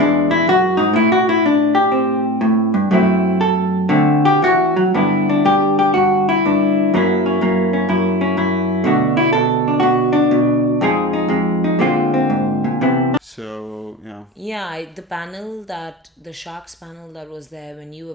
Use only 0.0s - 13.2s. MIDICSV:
0, 0, Header, 1, 2, 480
1, 0, Start_track
1, 0, Tempo, 484262
1, 934, Time_signature, 4, 2, 24, 8
1, 2377, Tempo, 506757
1, 6217, Tempo, 483481
1, 10537, Tempo, 502934
1, 12799, End_track
2, 0, Start_track
2, 0, Title_t, "Hollow-body jazz guitar"
2, 0, Program_c, 0, 26
2, 0, Note_on_c, 0, 40, 75
2, 0, Note_on_c, 0, 52, 50
2, 0, Note_on_c, 0, 56, 50
2, 5, Note_on_c, 0, 62, 81
2, 306, Note_on_c, 0, 64, 97
2, 308, Note_off_c, 0, 62, 0
2, 459, Note_off_c, 0, 40, 0
2, 460, Note_off_c, 0, 64, 0
2, 471, Note_on_c, 0, 42, 64
2, 486, Note_on_c, 0, 66, 107
2, 766, Note_on_c, 0, 63, 89
2, 780, Note_off_c, 0, 42, 0
2, 784, Note_on_c, 0, 44, 66
2, 789, Note_off_c, 0, 66, 0
2, 925, Note_off_c, 0, 56, 0
2, 926, Note_on_c, 0, 45, 80
2, 930, Note_off_c, 0, 63, 0
2, 939, Note_off_c, 0, 44, 0
2, 949, Note_on_c, 0, 64, 90
2, 1101, Note_off_c, 0, 64, 0
2, 1109, Note_on_c, 0, 66, 95
2, 1139, Note_off_c, 0, 52, 0
2, 1261, Note_off_c, 0, 66, 0
2, 1278, Note_on_c, 0, 64, 85
2, 1424, Note_off_c, 0, 64, 0
2, 1444, Note_on_c, 0, 62, 76
2, 1732, Note_on_c, 0, 67, 84
2, 1745, Note_off_c, 0, 62, 0
2, 1900, Note_on_c, 0, 60, 54
2, 2214, Note_off_c, 0, 67, 0
2, 2374, Note_off_c, 0, 45, 0
2, 2388, Note_on_c, 0, 45, 65
2, 2698, Note_off_c, 0, 45, 0
2, 2700, Note_on_c, 0, 43, 70
2, 2838, Note_off_c, 0, 60, 0
2, 2855, Note_off_c, 0, 43, 0
2, 2860, Note_on_c, 0, 42, 75
2, 2865, Note_on_c, 0, 54, 51
2, 2875, Note_on_c, 0, 57, 55
2, 2882, Note_on_c, 0, 60, 53
2, 2890, Note_on_c, 0, 64, 45
2, 3329, Note_off_c, 0, 64, 0
2, 3333, Note_on_c, 0, 69, 85
2, 3785, Note_off_c, 0, 57, 0
2, 3786, Note_off_c, 0, 54, 0
2, 3788, Note_off_c, 0, 42, 0
2, 3790, Note_on_c, 0, 50, 85
2, 3793, Note_off_c, 0, 60, 0
2, 3796, Note_on_c, 0, 57, 53
2, 3804, Note_on_c, 0, 60, 54
2, 4130, Note_off_c, 0, 69, 0
2, 4134, Note_on_c, 0, 67, 95
2, 4290, Note_off_c, 0, 50, 0
2, 4296, Note_on_c, 0, 52, 66
2, 4299, Note_off_c, 0, 67, 0
2, 4309, Note_on_c, 0, 66, 96
2, 4614, Note_off_c, 0, 52, 0
2, 4618, Note_on_c, 0, 54, 67
2, 4637, Note_off_c, 0, 66, 0
2, 4772, Note_off_c, 0, 57, 0
2, 4776, Note_off_c, 0, 60, 0
2, 4787, Note_off_c, 0, 54, 0
2, 4789, Note_on_c, 0, 43, 65
2, 4791, Note_on_c, 0, 50, 38
2, 4794, Note_on_c, 0, 59, 42
2, 4800, Note_on_c, 0, 62, 44
2, 4816, Note_on_c, 0, 64, 44
2, 5110, Note_off_c, 0, 62, 0
2, 5121, Note_on_c, 0, 62, 70
2, 5256, Note_off_c, 0, 43, 0
2, 5267, Note_on_c, 0, 43, 59
2, 5270, Note_off_c, 0, 64, 0
2, 5273, Note_on_c, 0, 67, 88
2, 5576, Note_off_c, 0, 67, 0
2, 5588, Note_on_c, 0, 67, 79
2, 5726, Note_off_c, 0, 67, 0
2, 5730, Note_on_c, 0, 66, 79
2, 5732, Note_off_c, 0, 43, 0
2, 5744, Note_on_c, 0, 43, 64
2, 5751, Note_off_c, 0, 62, 0
2, 6051, Note_off_c, 0, 66, 0
2, 6061, Note_on_c, 0, 64, 80
2, 6209, Note_off_c, 0, 43, 0
2, 6221, Note_on_c, 0, 43, 66
2, 6228, Note_on_c, 0, 62, 42
2, 6684, Note_off_c, 0, 59, 0
2, 6686, Note_off_c, 0, 43, 0
2, 6689, Note_off_c, 0, 62, 0
2, 6698, Note_on_c, 0, 42, 69
2, 6699, Note_off_c, 0, 50, 0
2, 6703, Note_off_c, 0, 64, 0
2, 6705, Note_on_c, 0, 54, 55
2, 6709, Note_on_c, 0, 58, 58
2, 6716, Note_on_c, 0, 61, 48
2, 6727, Note_on_c, 0, 64, 64
2, 7006, Note_off_c, 0, 61, 0
2, 7018, Note_on_c, 0, 61, 48
2, 7161, Note_off_c, 0, 42, 0
2, 7164, Note_off_c, 0, 58, 0
2, 7171, Note_on_c, 0, 42, 61
2, 7180, Note_on_c, 0, 58, 49
2, 7477, Note_off_c, 0, 61, 0
2, 7489, Note_on_c, 0, 61, 51
2, 7630, Note_off_c, 0, 42, 0
2, 7633, Note_off_c, 0, 64, 0
2, 7641, Note_on_c, 0, 42, 75
2, 7649, Note_on_c, 0, 64, 51
2, 7951, Note_off_c, 0, 61, 0
2, 7963, Note_on_c, 0, 61, 56
2, 8111, Note_off_c, 0, 42, 0
2, 8118, Note_off_c, 0, 64, 0
2, 8123, Note_on_c, 0, 42, 68
2, 8130, Note_on_c, 0, 64, 53
2, 8580, Note_off_c, 0, 58, 0
2, 8581, Note_off_c, 0, 61, 0
2, 8582, Note_off_c, 0, 42, 0
2, 8583, Note_off_c, 0, 54, 0
2, 8587, Note_on_c, 0, 47, 69
2, 8594, Note_on_c, 0, 50, 47
2, 8601, Note_on_c, 0, 57, 46
2, 8605, Note_off_c, 0, 64, 0
2, 8610, Note_on_c, 0, 62, 46
2, 8617, Note_on_c, 0, 66, 46
2, 8911, Note_off_c, 0, 66, 0
2, 8915, Note_on_c, 0, 64, 84
2, 9067, Note_off_c, 0, 64, 0
2, 9071, Note_on_c, 0, 69, 100
2, 9075, Note_off_c, 0, 47, 0
2, 9086, Note_on_c, 0, 47, 66
2, 9407, Note_off_c, 0, 62, 0
2, 9419, Note_on_c, 0, 62, 45
2, 9534, Note_off_c, 0, 69, 0
2, 9538, Note_on_c, 0, 66, 84
2, 9558, Note_off_c, 0, 47, 0
2, 9570, Note_on_c, 0, 47, 74
2, 9853, Note_off_c, 0, 62, 0
2, 9865, Note_on_c, 0, 62, 82
2, 10038, Note_off_c, 0, 47, 0
2, 10049, Note_on_c, 0, 47, 68
2, 10363, Note_off_c, 0, 66, 0
2, 10517, Note_off_c, 0, 47, 0
2, 10518, Note_off_c, 0, 57, 0
2, 10526, Note_off_c, 0, 62, 0
2, 10534, Note_off_c, 0, 50, 0
2, 10544, Note_on_c, 0, 41, 68
2, 10553, Note_on_c, 0, 53, 59
2, 10557, Note_on_c, 0, 56, 50
2, 10566, Note_on_c, 0, 63, 58
2, 10573, Note_on_c, 0, 68, 53
2, 10841, Note_off_c, 0, 63, 0
2, 10852, Note_on_c, 0, 63, 54
2, 10985, Note_off_c, 0, 41, 0
2, 10996, Note_off_c, 0, 56, 0
2, 10996, Note_on_c, 0, 41, 64
2, 11007, Note_on_c, 0, 56, 53
2, 11327, Note_off_c, 0, 63, 0
2, 11338, Note_on_c, 0, 63, 51
2, 11465, Note_off_c, 0, 41, 0
2, 11470, Note_off_c, 0, 56, 0
2, 11475, Note_off_c, 0, 63, 0
2, 11477, Note_on_c, 0, 46, 69
2, 11480, Note_off_c, 0, 53, 0
2, 11484, Note_on_c, 0, 50, 48
2, 11487, Note_off_c, 0, 68, 0
2, 11491, Note_on_c, 0, 56, 51
2, 11498, Note_on_c, 0, 60, 55
2, 11503, Note_on_c, 0, 65, 61
2, 11806, Note_off_c, 0, 60, 0
2, 11810, Note_on_c, 0, 60, 50
2, 11963, Note_on_c, 0, 44, 55
2, 12282, Note_off_c, 0, 46, 0
2, 12291, Note_off_c, 0, 44, 0
2, 12293, Note_on_c, 0, 46, 52
2, 12437, Note_off_c, 0, 56, 0
2, 12443, Note_off_c, 0, 65, 0
2, 12450, Note_off_c, 0, 46, 0
2, 12451, Note_off_c, 0, 50, 0
2, 12454, Note_on_c, 0, 48, 60
2, 12459, Note_on_c, 0, 52, 44
2, 12467, Note_on_c, 0, 59, 43
2, 12469, Note_off_c, 0, 60, 0
2, 12473, Note_on_c, 0, 60, 36
2, 12765, Note_off_c, 0, 60, 0
2, 12768, Note_on_c, 0, 62, 74
2, 12799, Note_off_c, 0, 48, 0
2, 12799, Note_off_c, 0, 52, 0
2, 12799, Note_off_c, 0, 59, 0
2, 12799, Note_off_c, 0, 62, 0
2, 12799, End_track
0, 0, End_of_file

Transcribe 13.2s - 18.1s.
So yeah, Yeah, the panel that the Sharks panel that was there when you were